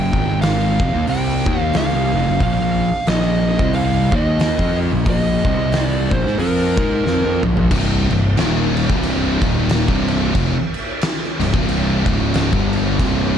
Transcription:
Already playing: picked electric bass F#1, distorted electric guitar F#2 C#3 F#3, lead electric guitar G5
0.13 picked electric bass G#1, distorted electric guitar G#2 D#3 G#3, kick
0.42 lead electric guitar F5, snare, open hi-hat
0.80 picked electric bass F1, distorted electric guitar F2 C3, kick
0.93 picked electric bass D#2, distorted electric guitar D#3 A#3
1.07 picked electric bass C2, distorted electric guitar C3 G3 C4, lead electric guitar G5, open hi-hat
1.46 picked electric bass D#2, distorted electric guitar D#3 A#3 D#4, kick
1.61 lead electric guitar F5
1.73 picked electric bass C#2, distorted electric guitar C#3 G#3, lead electric guitar F5, snare, open hi-hat
1.93 picked electric bass C2, distorted electric guitar C3 G3
2.13 picked electric bass F1, distorted electric guitar F2 C3
2.27 picked electric bass F#1, distorted electric guitar F#2 C#3
2.40 picked electric bass A#1, distorted electric guitar A#2 F3, lead electric guitar F5, kick, open hi-hat
2.60 picked electric bass A#1, distorted electric guitar A#2 F3
3.07 picked electric bass A#1, distorted electric guitar A#2 F3 A#3, lead electric guitar D#5, snare, open hi-hat
3.59 picked electric bass C2, distorted electric guitar C3 G3 C4, kick
3.73 lead electric guitar F5, open hi-hat
4.11 picked electric bass D#2, distorted electric guitar D#3 A#3 D#4, kick
4.16 lead electric guitar D#5
4.39 snare, open hi-hat
4.59 picked electric bass F2, distorted electric guitar F3 C4 F4, kick
4.92 picked electric bass A#1, distorted electric guitar A#2 F3
5.05 picked electric bass A#1, distorted electric guitar A#2 F3 A#3, kick, open hi-hat
5.10 lead electric guitar D#5
5.45 picked electric bass C2, distorted electric guitar C3 G3 C4, kick
5.72 snare, open hi-hat
5.81 lead electric guitar D5
6.11 picked electric bass A#1, distorted electric guitar A#2 F3, lead electric guitar C5, kick
6.25 picked electric bass G#2, distorted electric guitar G#3 D#4, snare
6.38 picked electric bass F2, distorted electric guitar F3 C4 F4, lead electric guitar A#4, open hi-hat
6.77 picked electric bass G#2, distorted electric guitar G#3 D#4 G#4, kick
7.05 picked electric bass F2, distorted electric guitar F3 C4, snare
7.25 picked electric bass F2, distorted electric guitar F3 C4
7.43 picked electric bass A#1, distorted electric guitar A#2 F3, mid tom
7.57 picked electric bass A#1, distorted electric guitar A#2 F3, floor tom
7.71 picked electric bass C1, distorted electric guitar C2 G2 C3, kick, crash
8.10 picked electric bass C1, distorted electric guitar C2 G2, crash
8.37 picked electric bass D#1, distorted electric guitar D#2 A#2 D#3, snare, crash
8.77 crash
8.90 picked electric bass C1, distorted electric guitar C2 G2 C3, kick
9.03 crash
9.42 picked electric bass D#1, distorted electric guitar D#2 A#2 D#3, kick, crash
9.69 snare, crash
9.88 picked electric bass C1, distorted electric guitar C2 G2 C3, kick
10.08 crash
10.35 picked electric bass F1, distorted electric guitar F2 C3, kick, crash
10.74 crash
11.01 snare, crash
11.23 snare
11.39 picked electric bass C1, distorted electric guitar C2 G2, crash
11.53 picked electric bass C1, distorted electric guitar C2 G2 C3, kick
11.69 crash
12.05 picked electric bass C#1, distorted electric guitar C#2 G#2 C#3, kick, crash
12.34 snare, crash
12.52 picked electric bass G1, distorted electric guitar G2 D3 G3, kick
12.73 crash
12.99 picked electric bass C1, distorted electric guitar C2 G2 C3, kick, crash

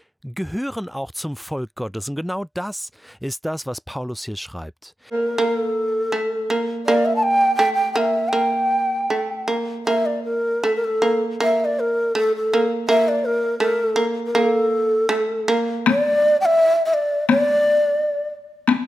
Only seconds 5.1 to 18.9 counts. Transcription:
Already playing: shamisen A#3
5.10 shakuhachi A#4
5.38 shamisen A#3
5.47 shakuhachi A4
6.12 shamisen A3
6.50 shamisen A#3
6.86 shamisen A#3, shakuhachi D5
7.05 shakuhachi E5
7.16 shakuhachi A5
7.23 shakuhachi G5
7.55 shamisen A3, shakuhachi G5
7.74 shakuhachi G5
7.93 shamisen A#3, shakuhachi G5
7.97 shakuhachi E5
8.29 shakuhachi G5
8.33 shamisen A#3
9.10 shamisen A3
9.48 shamisen A#3
9.86 shamisen A#3, shakuhachi E5
10.06 shakuhachi D5
10.24 shakuhachi A#4
10.64 shamisen A3, shakuhachi A4
10.76 shakuhachi A#4
10.84 shakuhachi A4
11.02 shamisen A#3
11.40 shamisen A#3, shakuhachi E5
11.60 shakuhachi E5
11.65 shakuhachi D5
11.80 shakuhachi A#4
12.15 shamisen A3, shakuhachi A4
12.36 shakuhachi A4
12.53 shamisen A#3
12.88 shamisen A#3, shakuhachi E5
13.08 shakuhachi D5
13.25 shakuhachi A#4
13.60 shamisen A3, shakuhachi A#4
13.85 shakuhachi A4
13.96 shamisen A#3
14.27 shakuhachi A#4
14.35 shamisen A#3, shakuhachi A4
15.09 shamisen A3
15.48 shamisen A#3
15.87 shakuhachi D5, taiko rim, taiko high
16.41 shakuhachi G5
16.45 shakuhachi E5
16.85 shakuhachi E5
16.94 shakuhachi D5
17.29 shakuhachi D5, taiko rim, taiko high
18.68 taiko rim, taiko high

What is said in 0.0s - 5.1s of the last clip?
gehören auch zum Volk Gottes. Und genau das ist das, was Paulus hier schreibt.